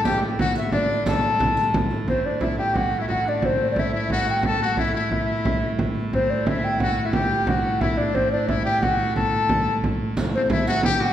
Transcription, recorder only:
\new Staff \with { instrumentName = "Recorder" } { \time 3/4 \key a \dorian \tempo 4 = 178 g''8 r8 fis''8 e''8 d''8 d''8 | a''2 r4 | c''8 d''8 e''8 g''8 fis''8. e''16 | fis''8 d''8 c''8. d''16 e''4 |
fis''8 g''8 a''8 fis''8 e''8 e''8 | e''2 r4 | c''8 d''8 e''8 g''8 fis''8. e''16 | g''4 fis''4 e''8 d''8 |
c''8 d''8 e''8 g''8 fis''4 | a''2 r4 | r8 c''8 e''8 fis''8 g''16. g''32 fis''8 | }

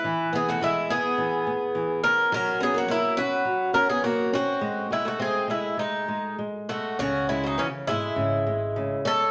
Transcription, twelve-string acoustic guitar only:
\new Staff \with { instrumentName = "Twelve-string acoustic guitar" } { \time 4/4 \key cis \minor \tempo 4 = 103 e'8 b16 a16 gis8 b2 cis'8 | cis'8 b16 ais16 ais8 fis'4 cis'16 b16 ais8 bis8~ | bis8 gis16 a16 bis8 gis8 gis4 r8 a8 | cis'8 gis16 fis16 e8 gis2 cis'8 | }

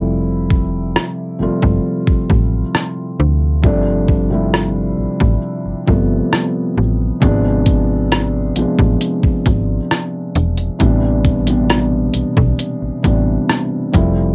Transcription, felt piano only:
\new Staff \with { instrumentName = "Felt piano" } { \clef bass \time 4/4 \key a \minor \tempo 4 = 67 <c f g a e'>4 r8 <c f g a f'>4~ <c f g a f'>16 r4 r16 | <c f g a d'>8 r16 <c f g a e'>4~ <c f g a e'>16 r8 <c f g a b>4 r8 | <c f gis b d'>4 r8 <c f gis b d'>4~ <c f gis b d'>16 r4 r16 | <c e g b d'>8 r16 <b, c e g b d'>4~ <b, c e g b d'>16 r8 <c e g b d'>4 <c f g a e'>8 | }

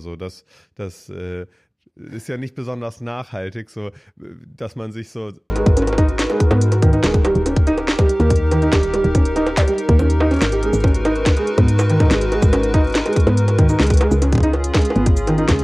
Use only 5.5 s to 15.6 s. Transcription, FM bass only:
\new Staff \with { instrumentName = "FM bass" } { \clef bass \time 4/4 \key gis \dorian \tempo 4 = 142 gis,,16 gis,,4. r8 gis,4~ gis,16 dis,,8~ | dis,,16 dis,,4. r8 dis,4~ dis,16 dis,,8~ | dis,,16 dis,,4. r8 dis,4~ dis,16 gis,,8~ | gis,,16 gis,,4. r8 gis,4~ gis,16 gis,,8~ |
gis,,16 gis,,4. r8 gis,4~ gis,16 cis,8~ | cis,16 cis,4. r8 gis,,4~ gis,,16 cis,8 | }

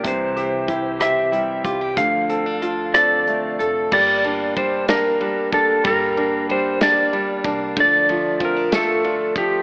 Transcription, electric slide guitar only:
\new Staff \with { instrumentName = "Electric slide guitar" } { \time 6/8 \key g \minor \tempo 4. = 62 c''4. e''4 r8 | f''4. d''4 r8 | d''4 c''8 bes'4 a'8 | bes'4 c''8 d''4 r8 |
d''4 bes'8 a'4 g'8 | }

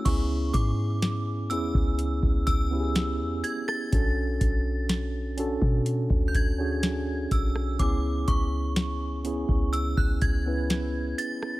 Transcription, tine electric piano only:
\new Staff \with { instrumentName = "Tine electric piano" } { \time 4/4 \key cis \phrygian \tempo 4 = 62 <b cis' e' gis'>4 r8 <b cis' e' gis'>8. r8 <b cis' e' g' gis'>8. r8 | <cis' d' fis' a'>4 r8 <cis' d' fis' a'>8. r8 <cis' d' fis' gis'>8. r8 | <b cis' e' gis'>4 r8 <b cis' e' gis'>8. r8 <b cis' e' b'>8. r8 | }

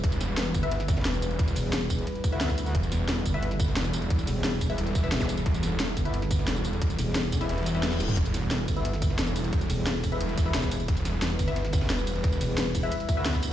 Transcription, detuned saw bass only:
\new Staff \with { instrumentName = "Detuned saw bass" } { \clef bass \time 4/4 \key e \minor \tempo 4 = 177 e,,4. r4. e,,4~ | e,,8 r2. r8 | e,,4. r4. e,,4~ | e,,8 r4. e,,4 r4 |
e,,4. r4. e,,4~ | e,,8 r4. e,,2 | e,,4. r4. e,,4~ | e,,8 r4. e,,4 r4 |
e,,4. r4. e,,4~ | e,,8 r2. r8 | }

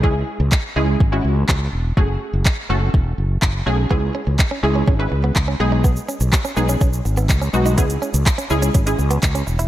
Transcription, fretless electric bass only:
\new Staff \with { instrumentName = "Fretless electric bass" } { \clef bass \time 4/4 \key cis \minor \tempo 4 = 124 cis,8 r16 cis,16 r8 cis,8 gis,,8 cis,8 r8 e,,8 | fis,,8 r16 fis,,16 r8 fis,,8 e,,8 fis,,8 fis,,8 b,,8 | cis,8 r16 cis,16 r8 cis,8 gis,,8 cis,8 cis,8 b,,8~ | b,,8 r16 b,,16 r8 b,,8 b,,8 gis,,8 cis,8 b,,8 |
cis,8 r16 cis,16 r8 cis,8 gis,,8 cis,8 cis,8 e,,8 | }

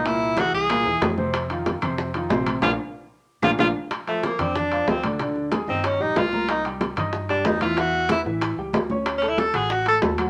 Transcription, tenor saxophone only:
\new Staff \with { instrumentName = "Tenor saxophone" } { \time 4/4 \key bes \mixolydian \tempo 4 = 187 e'4 ges'8 gis'2 r8 | r1 | f'8 r2 f'8 f'8 r8 | \key d \phrygian r8 a8 bes8 c'8 d'4 c'8 r8 |
r4. c'8 des'8 ees'8 f'4 | ees'8 r2 d'8 ees'8 f'8 | fis'4 e'8 r2 r8 | \tuplet 3/2 { r8 cis'8 e'8 } a'8 aes'8 fis'8 a'8 r4 | }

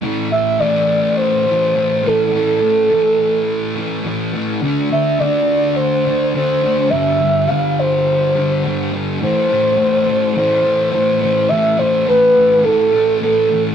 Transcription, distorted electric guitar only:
\new Staff \with { instrumentName = "Distorted electric guitar" } { \clef bass \time 4/4 \key a \minor \tempo 4 = 105 <a, e a>8 <e a>8 <a, e a>4. <e a>8 <a, e a>8 <e a>8 | <a, e a>8 <e a>8 <a, e a>4. <e a>8 <a, e a>8 <e a>8 | <d a d'>8 <a d'>8 <d a d'>4. <a d'>8 <d a d'>8 <a d'>8 | <g, d g>8 <d g>8 <g, d g>4. <d g>8 <g, d g>8 <d g>8 |
<a, e a>8 <e a>8 <a, e a>8 <e a>8 <a, e a>8 <e a>8 <a, e a>8 <e a>8 | <a, e a>8 <e a>8 <a, e a>8 <e a>8 <a, e a>8 <e a>8 <a, e a>8 <e a>8 | }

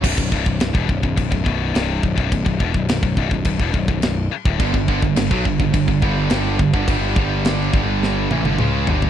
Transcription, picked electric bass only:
\new Staff \with { instrumentName = "Picked electric bass" } { \clef bass \time 4/4 \key b \minor \tempo 4 = 105 b,,,16 b,,,16 c,,16 b,,,16 b,,,16 e,,16 b,,,16 b,,,16 b,,,16 b,,,16 b,,,8 c,,8 b,,,16 b,,,16 | b,,,16 b,,,16 e,,16 b,,,16 b,,,16 b,,,16 b,,,16 b,,,16 b,,,16 e,,16 b,,,16 b,,,16 b,,,8 r16 d,,16 | g,,16 g,,16 g,,16 g,,16 g,,16 b,,16 g,,16 g,,16 g,,16 g,,16 g,,8 g,,8 g,,16 g,,16 | g,,8 g,,4 g,,4 a,,16 g,,16 cis,8 g,,8 | }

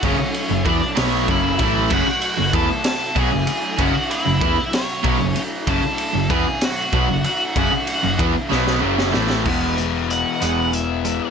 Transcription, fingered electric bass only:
\new Staff \with { instrumentName = "Fingered electric bass" } { \clef bass \time 6/8 \key fis \minor \tempo 4. = 64 fis,,16 r8 fis,,16 e,16 r16 b,,8 fis,,8 a,,8 | fis,,16 r8 fis,,16 e,16 r8. b,,16 fis,,16 r8 | fis,,16 r8 fis,,16 e,16 r8. b,,16 fis,,16 r8 | fis,,16 r8 fis,,16 e,16 r8. b,,16 fis,,16 r8 |
fis,,16 r8 fis,,16 e,16 r16 b,,8 fis,,8 a,,8 | e,,4. e,,4. | }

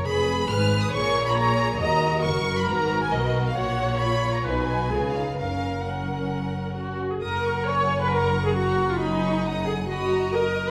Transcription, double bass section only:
\new Staff \with { instrumentName = "Double bass section" } { \clef bass \time 4/4 \key fis \major \tempo 4 = 135 f,,4 aes,,4 ais,,2 | dis,4 fis,,4 gis,,4 b,,4 | ais,,2 b,,4 cis,4 | fis,,2.~ fis,,8 r8 |
fis,,1~ | fis,,1 | }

